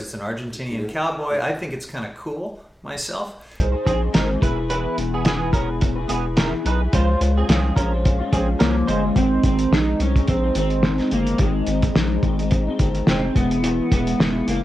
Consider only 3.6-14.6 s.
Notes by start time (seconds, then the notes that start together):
Already playing: C2 D#4 G#4 C5
3.72 D#4 G#4 C5
3.85 A#1 C4 D#4 G#4 C5, kick, closed hi-hat
4.13 G#1 G#3 C4 D#4 G#4 A#4 C5, snare, closed hi-hat
4.41 E1 B3 E4 G#4 B4, kick, closed hi-hat
4.56 E4 G#4 B4
4.70 E3 B3 E4 G#4 B4, closed hi-hat
4.98 E1, closed hi-hat
5.14 B3 G#4
5.25 E3 B3 E4 G#4 B4, snare, closed hi-hat
5.53 B3 C#4 E4 G#4 A#4 B4, kick, closed hi-hat
5.81 kick, closed hi-hat
5.96 E4 G#4 B4
6.08 E1 B3 E4 G#4 B4, closed hi-hat
6.36 E3 B3 E4 G#4 A#4 B4, snare, closed hi-hat
6.64 B1 B3 D#4 E4 G#4 B4, closed hi-hat
6.80 E4 G#4 B4
6.92 C#2 C#3 F3 G#3 C#4 F4 C5, kick, closed hi-hat
7.09 G#3 C#4 F4 C5
7.21 C#2, closed hi-hat
7.37 C4 G#4
7.48 C2 C#3 F3 G#3 C4 C#4 F4 G#4 C5, snare, closed hi-hat
7.76 A#1 G#3 C#4 F4 A#4 C5, kick, closed hi-hat
7.92 G#3 C#4 F4 C5
8.05 kick, closed hi-hat
8.18 G#3 C#4 F4 C5
8.31 A#1 G#3 C4 C#4 F4 G#4 C5, kick, closed hi-hat
8.59 C2 C#3 F3 G#3 A#3 C#4 F4 A#4 C5, snare, closed hi-hat
8.87 G1 G#3 C#4 D#4 F4 C5, closed hi-hat
9.03 G#3 C#4 F4 C5
9.16 G#1 G#2 D#3 G#3 C4 D#4, kick, closed hi-hat
9.44 G#1 D#3 G#3 C4 D#4, kick, closed hi-hat
9.59 closed hi-hat
9.72 A#1 G#2 D#3 G#3 C4 D#4, snare
10.00 C2 D#3 G#3 C4 C#4 D#4, closed hi-hat
10.15 G#3 C4 D#4, kick, closed hi-hat
10.27 A#1 C4, kick, closed hi-hat
10.44 G#3 C4 D#4
10.55 G#1 D#3 G#3 C4, closed hi-hat
10.60 D#4
10.70 closed hi-hat
10.83 G#2 D#3 G#3 C4 D#4, snare
10.98 C4 D#4, snare, closed hi-hat
11.02 G#3
11.11 G1 D#3 G#3 A#3 C4 D#4, closed hi-hat
11.26 closed hi-hat
11.38 G#1 G#2 D#3 G#3 C4 D#4, kick, closed hi-hat
11.67 G#1 D#3 G#3 C4, closed hi-hat
11.71 D#4
11.82 kick, closed hi-hat
11.95 A#1 G#2 D#3 G#3 C4 D#4, snare
12.23 G#1 D#3 G#3 C4 D#4, kick, closed hi-hat
12.39 G#3 C4 D#4, closed hi-hat
12.51 kick, closed hi-hat
12.66 G#3 C4 D#4
12.79 G1 D#3 G#3 C4 D#4, kick, closed hi-hat
12.95 closed hi-hat
13.07 F1 G#2 D#3 G#3 C4 D#4, snare
13.22 G#3 C4 D#4
13.34 E1 E3 G#3 B3 E4, kick, closed hi-hat
13.51 closed hi-hat
13.63 E3 G#3 B3 E4, closed hi-hat
13.91 E1 E3 G#3 B3 E4, kick, closed hi-hat
14.07 closed hi-hat
14.19 E1 E3 G#3 B3 E4, snare
14.46 F#1 E3 G#3 A#3 B3 E4, closed hi-hat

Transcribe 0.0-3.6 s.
It's an Argentinian cowboy. I think it's kind of cool myself.